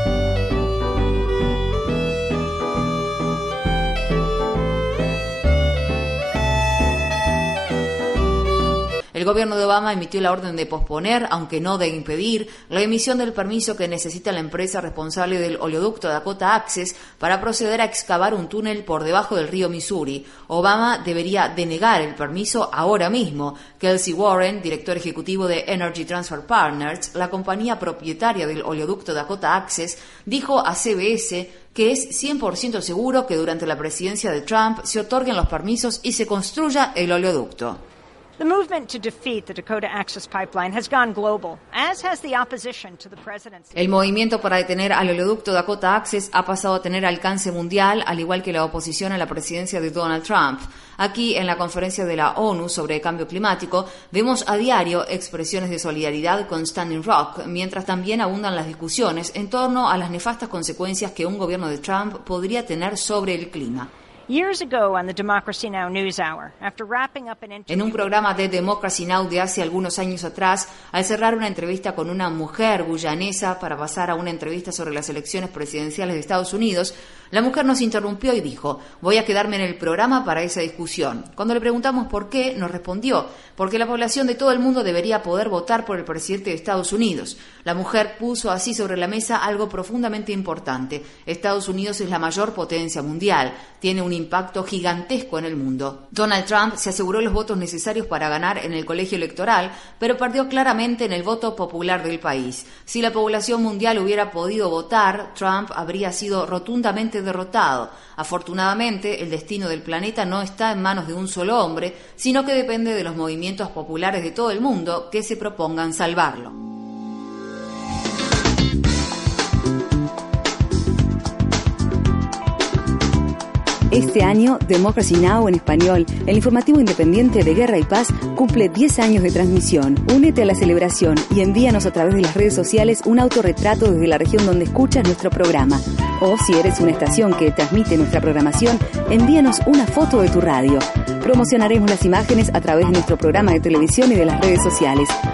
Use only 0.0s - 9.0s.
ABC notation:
X:1
M:4/4
L:1/8
Q:"Swing" 1/4=134
K:Em
V:1 name="Fiddle"
f e d2 B B2 d | e2 d4- d g- | g e d2 c2 e2 | f e2 f a3 a- |
a g e2 d d2 e |]
V:2 name="Clarinet"
d B G2 G G2 A | B2 ^G4- G c- | c c A2 A2 c2 | d c2 d e3 e- |
e d B2 G G2 B |]
V:3 name="Upright piano"
z3 [B,DFGB]3 z2 | z3 [B,DE^GB] z4 | z3 [A,CEGA] z4 | z6 [CDEFB] z |
z3 [B,DEGB] z4 |]
V:4 name="Hollow-body jazz guitar"
[D,F,B,DG] z [D,F,B,DG] z [D,F,B,DG] z [D,F,B,DG] z | [E,B,D^G] z [E,B,DG] z [E,B,DG] z [E,B,DG] z | [E,G,CEA] z [E,G,CEA] z [E,G,CEA] z [E,G,CEA] z | [D,A,CFA] z [D,A,CFA] z [D,A,CFA] z [D,A,CFA] z |
[E,B,DG] z [E,B,DG] z [E,B,DG] z [E,B,DG] z |]
V:5 name="Upright bass" clef=bass
G,,,2 A,,,2 G,,,2 F,,,2 | E,,,4 B,,,4 | E,,,4 A,,,4 | D,,4 C,,2 D,,2 |
E,,4 B,,,4 |]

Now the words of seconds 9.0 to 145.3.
El gobierno de Obama emitió la orden de posponer, aunque no de impedir, la emisión del permiso que necesita la empresa responsable del oleoducto Dakota Access para proceder a excavar un túnel por debajo del río Missouri. Obama debería denegar el permiso ahora mismo. Kelsey Warren, director ejecutivo de Energy Transfer Partners, la compañía propietaria del oleoducto Dakota Access, dijo a CBS que es 100% seguro que durante la presidencia de Trump se otorguen los permisos y se construya el oleoducto. El movimiento para detener al oleoducto Dakota Access ha pasado a tener alcance mundial, al igual que la oposición a la presidencia de Donald Trump. Aquí, en la conferencia de la ONU sobre cambio climático, vemos a diario expresiones de solidaridad con Standing Rock, mientras también abundan las discusiones en torno a las nefastas consecuencias que un gobierno de Trump podría tener sobre el clima. En un programa de Democracy Now de hace algunos años atrás, al cerrar una entrevista con una mujer guyanesa para pasar a una entrevista sobre las elecciones presidenciales de Estados Unidos, la mujer nos interrumpió y dijo, voy a quedarme en el programa para esa discusión. Cuando le preguntamos por qué, nos respondió, porque la población de todo el mundo debería poder votar por el presidente de Estados Unidos. La mujer puso así sobre la mesa algo profundamente importante. Estados Unidos es la mayor potencia mundial, tiene un impacto gigantesco en el mundo. Donald Trump se aseguró los votos necesarios para ganar en el colegio electoral, pero perdió claramente en el voto popular del país. Si la población mundial hubiera podido votar, Trump habría sido rotundamente derrotado. Afortunadamente, el destino del planeta no está en manos de un solo hombre, sino que depende de los movimientos populares de todo el mundo que se propongan salvarlo. Este año, Democracy Now! en español, el informativo independiente de Guerra y Paz, cumple 10 años de transmisión. Únete a la celebración y envíanos a través de las redes sociales un autorretrato desde la región donde escuchas nuestro programa. O si eres una estación que transmite nuestra programación, envíanos una foto de tu radio. Promocionaremos las imágenes a través de nuestro programa de televisión y de las redes sociales.